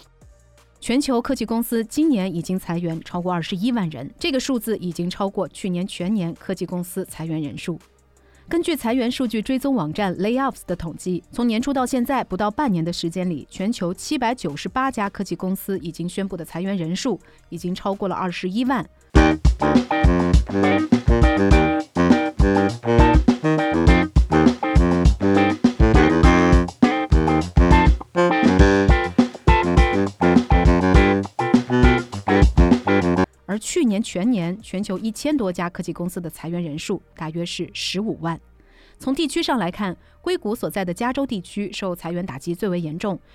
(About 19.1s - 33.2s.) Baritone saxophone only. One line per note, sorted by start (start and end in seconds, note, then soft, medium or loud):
19.15 19.29 D#2 loud
19.61 19.73 D2 medium
20.04 20.29 F2 medium
20.34 20.40 G2 soft
20.49 20.74 G2 medium
20.92 20.99 A#2 soft
21.08 21.20 A#2 medium
21.37 21.49 G2 loud
21.51 21.64 D#2 medium
21.96 22.08 F2 loud
22.40 22.65 G2 medium
22.69 22.76 A#2 soft
22.85 23.10 A#2 medium
23.44 23.56 D#3 medium
23.73 23.85 E2 medium
23.87 24.00 F2 medium
24.32 24.44 D#2 loud
24.76 25.01 F2 medium
25.05 25.12 G2 soft
25.21 25.46 G2 medium
25.80 25.92 A2 medium
25.94 26.07 D#2 loud
26.09 26.21 E2 medium
26.23 26.61 F2 loud
27.12 27.37 D#2 medium
27.42 27.48 F2 soft
27.57 27.82 F2 medium
28.16 28.28 F3 medium
28.46 28.57 F#2 medium
28.60 28.84 G2 loud
29.05 29.10 F2 medium
29.48 29.54 F2 soft
29.63 29.75 F2 medium
29.77 29.83 G2 soft
29.92 30.04 G2 medium
30.22 30.34 F2 medium
30.52 30.63 F2 medium
30.65 30.78 F2 loud
30.81 30.92 F#2 loud
30.95 31.19 G2 medium
31.40 31.45 B2 medium
31.54 31.60 B2 soft
31.69 31.94 B2 medium
32.13 32.19 G2 soft
32.28 32.40 G2 medium
32.58 32.69 F2 medium
32.87 32.99 G2 medium
33.01 33.14 F2 medium
33.16 33.24 F#2 medium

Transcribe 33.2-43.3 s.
而去年全年，全球一千多家科技公司的裁员人数大约是十五万。从地区上来看，硅谷所在的加州地区受裁员打击最为严重，